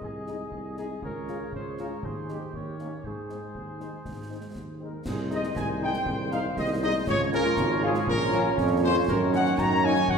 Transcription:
Already playing: woodwind section G#4 D#5
0.01 tuba C2, trumpet section G#4, concert bass drum
0.27 french horn section G#3 D#4, snare
0.52 tuba C2, concert bass drum
0.77 french horn section G#3 D#4, trumpet section G#4, snare
1.02 tuba C#2, woodwind section G#4 C#5, trumpet section A#4, concert bass drum
1.28 french horn section G#3 C#4 F4, snare
1.53 tuba C#2, trumpet section C5, concert bass drum
1.78 french horn section G#3 C#4 F4, trumpet section A#4, snare
2.03 tuba D#2, trumpet section G#4, woodwind section C5, concert bass drum
2.29 french horn section G#3 C4 D#4, trumpet section G4, snare
2.54 tuba D#2, woodwind section A#4 C#5, concert bass drum
2.79 french horn section A#3 C#4 D#4, trumpet section G4, snare
3.04 tuba G#2, trumpet section G#4, woodwind section G#4 C5, concert bass drum
3.30 french horn section G#3 C4 D#4, snare
3.55 tuba D#2, concert bass drum
3.80 french horn section G#3 C4 D#4, snare
4.05 tuba G#2, concert bass drum, snare
4.30 french horn section G#3 C4 D#4
4.55 tuba D#2, concert bass drum, snare
4.81 french horn section G#3 C4 D#4, flute section A#4, trumpet section A#4
5.06 tuba C2, trombone section D#3 G#3, woodwind section D#4 C5, flute section G#4, trumpet section G#4, concert bass drum, snare, crash
5.30 french horn section G#3 D#4, flute section D#5, trumpet section D#5, snare
5.44 snare
5.56 tuba C2, flute section G#5, trumpet section G#5, concert bass drum, snare
5.81 french horn section G#3 D#4, trumpet section G5, flute section G5
5.94 snare
6.06 tuba C2, concert bass drum
6.32 french horn section G#3 D#4, trumpet section F5, flute section F5, snare
6.57 tuba C2, flute section D#5, trumpet section D#5, concert bass drum, snare
6.82 french horn section G#3 D#4, flute section D#5, trumpet section D#5
7.07 tuba C#2, trombone section F3 G#3, woodwind section F4 C#5, flute section C#5, trumpet section C#5, concert bass drum, snare, crash
7.31 french horn section G#3 C#4 F4, flute section A#4, trumpet section A#4, snare
7.45 snare
7.57 tuba G#1, concert bass drum, snare
7.82 french horn section G#3 C#4 F4, flute section G#4, trumpet section G#4
7.95 snare
8.07 tuba A#1, trombone section C#4, trumpet section A#4, flute section A#4, concert bass drum
8.32 french horn section A#3 C#4 F4, snare
8.58 tuba F2, concert bass drum, snare
8.83 french horn section A#3 C#4 F4, trumpet section C5, flute section C5
9.08 tuba F#2, trombone section D#3 C#4, woodwind section D#4 C#5, flute section A#4, trumpet section A#4, concert bass drum, snare, crash
9.33 french horn section A#3 C#4 D#4, flute section F#5, trumpet section F#5, snare
9.45 snare
9.58 tuba F#2, trombone section D#3 C#4, flute section A#5, trumpet section A#5, concert bass drum, snare
9.83 french horn section A#3 C#4 D#4, flute section G#5, trumpet section G#5
9.96 snare
10.08 tuba F#2, trombone section D#3 C#4, flute section F#5, trumpet section F#5, concert bass drum

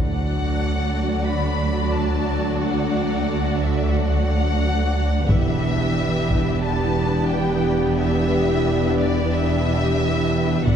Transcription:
Already playing: double bass section D2, cello section D2, viola section F#3 D4, french horn section D4 A4, violin section F#4 D5 F#5
1.25 violin section B5
1.91 violin section A5
2.61 violin section F#5
3.61 violin section E5
3.95 violin section F#5
5.29 double bass section E1, cello section E2, viola section B3 D4, french horn section D4 G4, violin section G4 B4 E5, taiko
6.30 taiko
6.63 violin section A5
7.30 violin section G5
7.97 violin section E5
8.99 violin section D5
9.34 violin section E5
10.66 double bass section B1, cello section B2, viola section B3 D4, french horn section D4 F#4, violin section F#4 D5 F#5, taiko

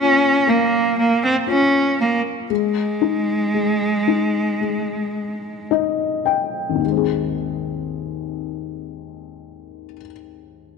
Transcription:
Already playing: felt piano A#3 F4, cello C#4
0.47 felt piano A#3, cello A#3
0.99 cello A#3
1.24 cello C4
1.47 cello C#4, felt piano F4
2.01 cello A#3
2.50 felt piano G#3, cello G#3
3.01 felt piano D#4
3.54 felt piano G#3
4.08 felt piano D#4
4.61 felt piano G#3
5.71 felt piano D#4 D#5
6.25 felt piano G5
6.69 felt piano G#1
6.75 felt piano D#2
6.80 felt piano D#3
6.86 felt piano G#3
6.91 felt piano C4
6.97 felt piano G#4

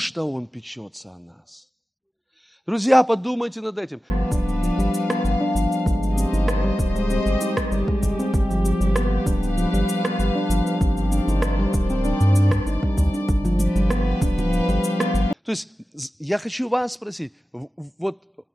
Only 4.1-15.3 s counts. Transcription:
Already playing: sub bass G1, string section D4
4.10 string section B4 F5
4.31 sub bass D1, handpan D4, kick, cabasa
4.49 cabasa
4.63 handpan F3, cabasa
4.78 sub bass G1, handpan G3, cabasa
4.94 cabasa
5.10 handpan B3, cross-stick, cabasa
5.24 sub bass G1, cabasa
5.41 handpan D4
5.55 sub bass G1, handpan F3, cabasa
5.72 cabasa
5.86 sub bass G1, handpan G#3, kick, cabasa
6.03 string section G4, cabasa
6.12 string section C5 D#5
6.17 handpan C4, cabasa
6.33 sub bass G1, handpan D#4, cabasa
6.48 cross-stick, cabasa
6.64 handpan G3
6.79 sub bass D1, kick, cabasa
6.95 handpan G#3, cabasa
7.10 handpan C4, cabasa
7.26 sub bass G1, cabasa
7.41 handpan D#4, cabasa
7.57 kick, cross-stick, cabasa
7.71 sub bass G1, handpan G3, cabasa
7.88 handpan G#3, kick
8.03 sub bass G1, kick, cabasa
8.19 handpan C4, cabasa
8.33 sub bass G1, kick, cabasa
8.50 handpan F3, cabasa
8.65 cabasa
8.80 sub bass G1, handpan G3, string section B4, cabasa
8.91 string section F5
8.96 handpan B3, cross-stick, cabasa
9.26 sub bass D1, handpan D4, kick, cabasa
9.43 cabasa
9.57 handpan F3, cabasa
9.73 sub bass G1, handpan G3, cabasa
9.89 cabasa
10.04 handpan B3, cross-stick, cabasa
10.19 sub bass G1, cabasa
10.35 handpan D4
10.49 sub bass G1, handpan F3, cabasa
10.67 cabasa
10.80 sub bass G1, string section D#3, handpan C4, kick, cabasa
10.89 string section C5
10.97 cabasa
11.12 handpan D4, string section D5, cabasa
11.28 sub bass G1, handpan D#4, cabasa
11.42 cross-stick, cabasa
11.59 handpan G3
11.73 sub bass D1, kick, cabasa
11.90 handpan C4, cabasa
12.05 handpan D4, cabasa
12.20 sub bass G2, cabasa
12.35 handpan D4, cabasa
12.51 kick, cross-stick, cabasa
12.66 sub bass G1, handpan D#4, cabasa
12.83 handpan G3, kick
12.97 sub bass D2, kick, cabasa
13.14 handpan D4, cabasa
13.28 sub bass G1, kick, high bongo, cabasa
13.45 handpan F3, high conga, cabasa
13.56 string section G4, high conga, cabasa
13.63 string section B4
13.75 sub bass G1, handpan G3, high conga, cabasa
13.81 string section F5
13.90 handpan B3, cross-stick, cabasa
14.21 sub bass D1, handpan D4, kick, low conga, cabasa
14.38 handpan F3, low conga, cabasa
14.53 handpan F3, cabasa
14.68 sub bass G1, handpan G3, high bongo, cabasa
14.84 cabasa
15.00 handpan B3, cross-stick, cabasa
15.14 sub bass G1, cabasa

